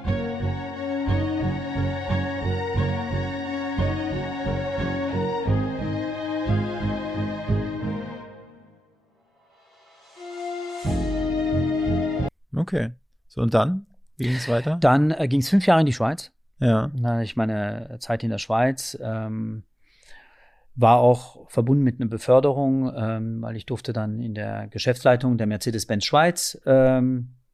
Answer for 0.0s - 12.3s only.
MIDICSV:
0, 0, Header, 1, 12, 480
1, 0, Start_track
1, 0, Tempo, 674157
1, 51, Time_signature, 4, 2, 24, 8
1, 8747, End_track
2, 0, Start_track
2, 0, Title_t, "Flute"
2, 0, Program_c, 0, 73
2, 7257, Note_on_c, 0, 77, 62
2, 7729, Note_on_c, 0, 75, 83
2, 7740, Note_off_c, 0, 77, 0
2, 8682, Note_on_c, 0, 72, 82
2, 8693, Note_off_c, 0, 75, 0
2, 8747, Note_off_c, 0, 72, 0
2, 8747, End_track
3, 0, Start_track
3, 0, Title_t, "Violin section"
3, 0, Program_c, 1, 48
3, 50, Note_on_c, 1, 78, 73
3, 53, Note_on_c, 1, 82, 76
3, 3862, Note_off_c, 1, 78, 0
3, 3892, Note_off_c, 1, 82, 0
3, 3893, Note_on_c, 1, 75, 74
3, 3893, Note_on_c, 1, 80, 74
3, 5783, Note_off_c, 1, 75, 0
3, 5812, Note_off_c, 1, 80, 0
3, 7741, Note_on_c, 1, 68, 68
3, 7742, Note_on_c, 1, 77, 71
3, 7959, Note_off_c, 1, 68, 0
3, 8224, Note_on_c, 1, 65, 55
3, 8281, Note_off_c, 1, 65, 0
3, 8460, Note_on_c, 1, 68, 59
3, 8517, Note_off_c, 1, 68, 0
3, 8702, Note_on_c, 1, 68, 71
3, 8747, Note_off_c, 1, 68, 0
3, 8747, Note_off_c, 1, 77, 0
3, 8747, End_track
4, 0, Start_track
4, 0, Title_t, "Violin section"
4, 0, Program_c, 2, 48
4, 52, Note_on_c, 2, 70, 71
4, 275, Note_off_c, 2, 70, 0
4, 287, Note_on_c, 2, 73, 70
4, 517, Note_off_c, 2, 73, 0
4, 525, Note_on_c, 2, 73, 73
4, 763, Note_off_c, 2, 73, 0
4, 767, Note_on_c, 2, 75, 77
4, 1004, Note_off_c, 2, 75, 0
4, 1007, Note_on_c, 2, 73, 81
4, 1725, Note_on_c, 2, 82, 82
4, 1729, Note_off_c, 2, 73, 0
4, 1963, Note_off_c, 2, 82, 0
4, 1964, Note_on_c, 2, 70, 72
4, 2203, Note_off_c, 2, 70, 0
4, 2211, Note_on_c, 2, 73, 83
4, 2434, Note_off_c, 2, 73, 0
4, 2443, Note_on_c, 2, 73, 85
4, 2682, Note_off_c, 2, 73, 0
4, 2693, Note_on_c, 2, 75, 85
4, 2926, Note_on_c, 2, 73, 88
4, 2932, Note_off_c, 2, 75, 0
4, 3649, Note_off_c, 2, 73, 0
4, 3651, Note_on_c, 2, 82, 91
4, 3891, Note_off_c, 2, 82, 0
4, 3891, Note_on_c, 2, 72, 78
4, 4127, Note_on_c, 2, 75, 83
4, 4131, Note_off_c, 2, 72, 0
4, 4356, Note_off_c, 2, 75, 0
4, 4364, Note_on_c, 2, 75, 72
4, 4603, Note_off_c, 2, 75, 0
4, 4611, Note_on_c, 2, 77, 69
4, 4842, Note_on_c, 2, 75, 71
4, 4851, Note_off_c, 2, 77, 0
4, 5565, Note_on_c, 2, 70, 57
4, 5566, Note_off_c, 2, 75, 0
4, 5803, Note_off_c, 2, 70, 0
4, 7250, Note_on_c, 2, 77, 63
4, 7702, Note_off_c, 2, 77, 0
4, 7726, Note_on_c, 2, 75, 83
4, 8682, Note_on_c, 2, 72, 74
4, 8688, Note_off_c, 2, 75, 0
4, 8747, Note_off_c, 2, 72, 0
4, 8747, End_track
5, 0, Start_track
5, 0, Title_t, "Viola section"
5, 0, Program_c, 3, 48
5, 54, Note_on_c, 3, 73, 62
5, 55, Note_off_c, 3, 73, 0
5, 55, Note_on_c, 3, 73, 79
5, 277, Note_off_c, 3, 73, 0
5, 293, Note_on_c, 3, 66, 51
5, 350, Note_off_c, 3, 66, 0
5, 773, Note_on_c, 3, 73, 76
5, 995, Note_off_c, 3, 73, 0
5, 1013, Note_on_c, 3, 66, 59
5, 1070, Note_off_c, 3, 66, 0
5, 1254, Note_on_c, 3, 70, 62
5, 1311, Note_off_c, 3, 70, 0
5, 1500, Note_on_c, 3, 73, 83
5, 1719, Note_off_c, 3, 73, 0
5, 1735, Note_on_c, 3, 66, 66
5, 1792, Note_off_c, 3, 66, 0
5, 1975, Note_on_c, 3, 73, 77
5, 2196, Note_off_c, 3, 73, 0
5, 2213, Note_on_c, 3, 66, 54
5, 2270, Note_off_c, 3, 66, 0
5, 2695, Note_on_c, 3, 73, 78
5, 2916, Note_off_c, 3, 73, 0
5, 2941, Note_on_c, 3, 66, 64
5, 2998, Note_off_c, 3, 66, 0
5, 3180, Note_on_c, 3, 70, 64
5, 3237, Note_off_c, 3, 70, 0
5, 3416, Note_on_c, 3, 73, 80
5, 3637, Note_off_c, 3, 73, 0
5, 3654, Note_on_c, 3, 66, 59
5, 3711, Note_off_c, 3, 66, 0
5, 3899, Note_on_c, 3, 68, 72
5, 3900, Note_on_c, 3, 72, 68
5, 4119, Note_off_c, 3, 68, 0
5, 4136, Note_on_c, 3, 60, 52
5, 4193, Note_off_c, 3, 60, 0
5, 4616, Note_on_c, 3, 68, 66
5, 4837, Note_off_c, 3, 68, 0
5, 4856, Note_on_c, 3, 60, 57
5, 4913, Note_off_c, 3, 60, 0
5, 5093, Note_on_c, 3, 63, 53
5, 5150, Note_off_c, 3, 63, 0
5, 5323, Note_on_c, 3, 68, 59
5, 5550, Note_off_c, 3, 68, 0
5, 5566, Note_on_c, 3, 60, 48
5, 5623, Note_off_c, 3, 60, 0
5, 5787, Note_off_c, 3, 72, 0
5, 8691, Note_on_c, 3, 68, 68
5, 8747, Note_off_c, 3, 68, 0
5, 8747, End_track
6, 0, Start_track
6, 0, Title_t, "French horn section"
6, 0, Program_c, 4, 60
6, 48, Note_on_c, 4, 58, 85
6, 273, Note_off_c, 4, 58, 0
6, 291, Note_on_c, 4, 61, 90
6, 522, Note_off_c, 4, 61, 0
6, 531, Note_on_c, 4, 61, 98
6, 766, Note_off_c, 4, 61, 0
6, 772, Note_on_c, 4, 63, 92
6, 1012, Note_off_c, 4, 63, 0
6, 1012, Note_on_c, 4, 61, 93
6, 1732, Note_off_c, 4, 61, 0
6, 1732, Note_on_c, 4, 70, 100
6, 1972, Note_off_c, 4, 70, 0
6, 1972, Note_on_c, 4, 58, 89
6, 2207, Note_off_c, 4, 58, 0
6, 2213, Note_on_c, 4, 61, 88
6, 2452, Note_off_c, 4, 61, 0
6, 2461, Note_on_c, 4, 61, 96
6, 2691, Note_off_c, 4, 61, 0
6, 2698, Note_on_c, 4, 63, 89
6, 2934, Note_on_c, 4, 61, 102
6, 2935, Note_off_c, 4, 63, 0
6, 3651, Note_on_c, 4, 70, 98
6, 3652, Note_off_c, 4, 61, 0
6, 3886, Note_off_c, 4, 70, 0
6, 3886, Note_on_c, 4, 60, 91
6, 4126, Note_on_c, 4, 63, 85
6, 4129, Note_off_c, 4, 60, 0
6, 4352, Note_off_c, 4, 63, 0
6, 4361, Note_on_c, 4, 63, 94
6, 4597, Note_on_c, 4, 65, 77
6, 4601, Note_off_c, 4, 63, 0
6, 4831, Note_on_c, 4, 63, 90
6, 4839, Note_off_c, 4, 65, 0
6, 5561, Note_off_c, 4, 63, 0
6, 5562, Note_on_c, 4, 58, 69
6, 5806, Note_off_c, 4, 58, 0
6, 7246, Note_on_c, 4, 65, 74
6, 7700, Note_off_c, 4, 65, 0
6, 7726, Note_on_c, 4, 63, 93
6, 8688, Note_off_c, 4, 63, 0
6, 8690, Note_on_c, 4, 60, 87
6, 8747, Note_off_c, 4, 60, 0
6, 8747, End_track
7, 0, Start_track
7, 0, Title_t, "Trombone section"
7, 0, Program_c, 5, 61
7, 7740, Note_on_c, 5, 48, 59
7, 7742, Note_on_c, 5, 56, 63
7, 8747, Note_off_c, 5, 48, 0
7, 8747, Note_off_c, 5, 56, 0
7, 8747, End_track
8, 0, Start_track
8, 0, Title_t, "Cello section"
8, 0, Program_c, 6, 48
8, 49, Note_on_c, 6, 42, 84
8, 106, Note_off_c, 6, 42, 0
8, 289, Note_on_c, 6, 42, 61
8, 346, Note_off_c, 6, 42, 0
8, 772, Note_on_c, 6, 42, 82
8, 829, Note_off_c, 6, 42, 0
8, 1011, Note_on_c, 6, 42, 58
8, 1068, Note_off_c, 6, 42, 0
8, 1252, Note_on_c, 6, 42, 63
8, 1309, Note_off_c, 6, 42, 0
8, 1494, Note_on_c, 6, 42, 82
8, 1551, Note_off_c, 6, 42, 0
8, 1735, Note_on_c, 6, 42, 58
8, 1792, Note_off_c, 6, 42, 0
8, 1969, Note_on_c, 6, 42, 91
8, 2025, Note_off_c, 6, 42, 0
8, 2211, Note_on_c, 6, 42, 64
8, 2268, Note_off_c, 6, 42, 0
8, 2685, Note_on_c, 6, 42, 85
8, 2742, Note_off_c, 6, 42, 0
8, 2928, Note_on_c, 6, 42, 60
8, 2985, Note_off_c, 6, 42, 0
8, 3168, Note_on_c, 6, 42, 62
8, 3225, Note_off_c, 6, 42, 0
8, 3407, Note_on_c, 6, 42, 80
8, 3464, Note_off_c, 6, 42, 0
8, 3645, Note_on_c, 6, 42, 59
8, 3702, Note_off_c, 6, 42, 0
8, 3889, Note_on_c, 6, 44, 90
8, 3946, Note_off_c, 6, 44, 0
8, 4127, Note_on_c, 6, 44, 56
8, 4184, Note_off_c, 6, 44, 0
8, 4610, Note_on_c, 6, 44, 78
8, 4667, Note_off_c, 6, 44, 0
8, 4850, Note_on_c, 6, 44, 49
8, 4907, Note_off_c, 6, 44, 0
8, 5088, Note_on_c, 6, 44, 54
8, 5145, Note_off_c, 6, 44, 0
8, 5331, Note_on_c, 6, 44, 66
8, 5388, Note_off_c, 6, 44, 0
8, 5574, Note_on_c, 6, 44, 42
8, 5631, Note_off_c, 6, 44, 0
8, 7730, Note_on_c, 6, 41, 80
8, 7787, Note_off_c, 6, 41, 0
8, 8212, Note_on_c, 6, 41, 47
8, 8269, Note_off_c, 6, 41, 0
8, 8452, Note_on_c, 6, 41, 57
8, 8509, Note_off_c, 6, 41, 0
8, 8693, Note_on_c, 6, 41, 73
8, 8747, Note_off_c, 6, 41, 0
8, 8747, End_track
9, 0, Start_track
9, 0, Title_t, "Double bass section"
9, 0, Program_c, 7, 48
9, 49, Note_on_c, 7, 30, 76
9, 106, Note_off_c, 7, 30, 0
9, 287, Note_on_c, 7, 30, 55
9, 344, Note_off_c, 7, 30, 0
9, 770, Note_on_c, 7, 30, 78
9, 827, Note_off_c, 7, 30, 0
9, 1008, Note_on_c, 7, 30, 62
9, 1065, Note_off_c, 7, 30, 0
9, 1250, Note_on_c, 7, 30, 59
9, 1307, Note_off_c, 7, 30, 0
9, 1491, Note_on_c, 7, 30, 83
9, 1548, Note_off_c, 7, 30, 0
9, 1730, Note_on_c, 7, 30, 58
9, 1787, Note_off_c, 7, 30, 0
9, 1972, Note_on_c, 7, 30, 85
9, 2029, Note_off_c, 7, 30, 0
9, 2215, Note_on_c, 7, 30, 64
9, 2272, Note_off_c, 7, 30, 0
9, 2696, Note_on_c, 7, 30, 84
9, 2753, Note_off_c, 7, 30, 0
9, 2938, Note_on_c, 7, 30, 60
9, 2995, Note_off_c, 7, 30, 0
9, 3176, Note_on_c, 7, 30, 58
9, 3233, Note_off_c, 7, 30, 0
9, 3412, Note_on_c, 7, 30, 77
9, 3469, Note_off_c, 7, 30, 0
9, 3657, Note_on_c, 7, 30, 57
9, 3714, Note_off_c, 7, 30, 0
9, 3895, Note_on_c, 7, 32, 76
9, 3952, Note_off_c, 7, 32, 0
9, 4133, Note_on_c, 7, 32, 54
9, 4190, Note_off_c, 7, 32, 0
9, 4611, Note_on_c, 7, 32, 71
9, 4668, Note_off_c, 7, 32, 0
9, 4851, Note_on_c, 7, 32, 54
9, 4908, Note_off_c, 7, 32, 0
9, 5095, Note_on_c, 7, 32, 47
9, 5152, Note_off_c, 7, 32, 0
9, 5332, Note_on_c, 7, 32, 67
9, 5389, Note_off_c, 7, 32, 0
9, 5576, Note_on_c, 7, 32, 45
9, 5633, Note_off_c, 7, 32, 0
9, 7737, Note_on_c, 7, 29, 72
9, 7793, Note_off_c, 7, 29, 0
9, 8217, Note_on_c, 7, 29, 53
9, 8274, Note_off_c, 7, 29, 0
9, 8454, Note_on_c, 7, 29, 55
9, 8510, Note_off_c, 7, 29, 0
9, 8691, Note_on_c, 7, 29, 76
9, 8747, Note_off_c, 7, 29, 0
9, 8747, End_track
10, 0, Start_track
10, 0, Title_t, "Tuba"
10, 0, Program_c, 8, 58
10, 52, Note_on_c, 8, 30, 79
10, 148, Note_off_c, 8, 30, 0
10, 286, Note_on_c, 8, 30, 59
10, 383, Note_off_c, 8, 30, 0
10, 766, Note_on_c, 8, 30, 77
10, 863, Note_off_c, 8, 30, 0
10, 1006, Note_on_c, 8, 30, 58
10, 1103, Note_off_c, 8, 30, 0
10, 1249, Note_on_c, 8, 30, 59
10, 1345, Note_off_c, 8, 30, 0
10, 1483, Note_on_c, 8, 30, 82
10, 1580, Note_off_c, 8, 30, 0
10, 1731, Note_on_c, 8, 30, 58
10, 1827, Note_off_c, 8, 30, 0
10, 1972, Note_on_c, 8, 30, 83
10, 2068, Note_off_c, 8, 30, 0
10, 2213, Note_on_c, 8, 30, 64
10, 2309, Note_off_c, 8, 30, 0
10, 2691, Note_on_c, 8, 30, 84
10, 2787, Note_off_c, 8, 30, 0
10, 2929, Note_on_c, 8, 30, 58
10, 3025, Note_off_c, 8, 30, 0
10, 3171, Note_on_c, 8, 30, 63
10, 3267, Note_off_c, 8, 30, 0
10, 3408, Note_on_c, 8, 30, 80
10, 3505, Note_off_c, 8, 30, 0
10, 3651, Note_on_c, 8, 30, 57
10, 3747, Note_off_c, 8, 30, 0
10, 3888, Note_on_c, 8, 32, 81
10, 3984, Note_off_c, 8, 32, 0
10, 4129, Note_on_c, 8, 32, 56
10, 4226, Note_off_c, 8, 32, 0
10, 4613, Note_on_c, 8, 32, 69
10, 4708, Note_off_c, 8, 32, 0
10, 4848, Note_on_c, 8, 32, 50
10, 4944, Note_off_c, 8, 32, 0
10, 5091, Note_on_c, 8, 32, 53
10, 5187, Note_off_c, 8, 32, 0
10, 5329, Note_on_c, 8, 32, 67
10, 5426, Note_off_c, 8, 32, 0
10, 5577, Note_on_c, 8, 32, 42
10, 5672, Note_off_c, 8, 32, 0
10, 7736, Note_on_c, 8, 29, 79
10, 7831, Note_off_c, 8, 29, 0
10, 8211, Note_on_c, 8, 29, 55
10, 8307, Note_off_c, 8, 29, 0
10, 8455, Note_on_c, 8, 29, 52
10, 8550, Note_off_c, 8, 29, 0
10, 8698, Note_on_c, 8, 29, 75
10, 8747, Note_off_c, 8, 29, 0
10, 8747, End_track
11, 0, Start_track
11, 0, Title_t, "Cymbal swell"
11, 0, Program_c, 10, 119
11, 5812, Note_on_c, 10, 60, 45
11, 7732, Note_off_c, 10, 60, 0
11, 8747, End_track
12, 0, Start_track
12, 0, Title_t, "Impact"
12, 0, Program_c, 11, 103
12, 7735, Note_on_c, 11, 60, 66
12, 8747, Note_off_c, 11, 60, 0
12, 8747, End_track
0, 0, End_of_file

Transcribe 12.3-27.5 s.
Okay. So, und dann? Wie ging es weiter? Dann äh, ging es fünf Jahre in die Schweiz. ja. Dann hatte ich meine Zeit in der Schweiz. Ähm, war auch verbunden mit einer Beförderung, ähm, weil ich durfte dann in der Geschäftsleitung der Mercedes-Benz Schweiz, ähm,